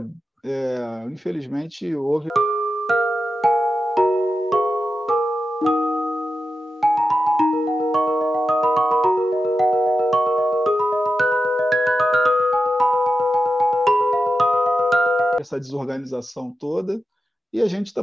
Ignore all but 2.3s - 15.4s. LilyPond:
\new Staff \with { instrumentName = "Celesta" } { \time 3/4 \key ees \minor \tempo 4 = 111 << { d'''4 f'''4 aes''4 | bes''4 des'''4 d'''4 | ees'''2 aes''16 bes''16 ces'''16 aes''16 | bes''4 des'''4 ees'''16 ces'''16 des'''16 ces'''16 |
bes''4 ges''4 des'''4 | ees'''4 ges'''4 aes'''16 ges'''16 ees'''16 f'''16 | ees'''4 ces'''4 r4 | ces'''4 ees'''4 f'''4 | } \\ { aes'4 <bes' f''>4 <bes' f''>4 | <ges' bes' ees''>4 <aes' ces'' f''>4 <bes' aes''>4 | <ees' bes' ges''>2. | ees'16 bes'16 ges''16 bes'16 ees''16 bes'16 ees''16 ges''16 ees''16 bes'16 ges''16 bes'16 |
ges'16 bes'16 ees''16 bes'16 ees''16 bes'16 ees''16 bes'16 ees''16 bes'16 ees''16 bes'16 | aes'16 ces'''16 ees''16 ces'''16 ces''16 ces'''16 ces''16 ees''16 ces''16 ces'''16 ees''16 ces''16 | ces''16 ces''16 aes''16 ces''16 aes''16 ces''16 aes''16 ces''16 aes''16 ces''16 aes''16 ces''16 | aes'16 ces''16 f''16 ces''16 f''16 ces''16 f''16 ces''16 f''16 ces''16 f''16 ces''16 | } >> }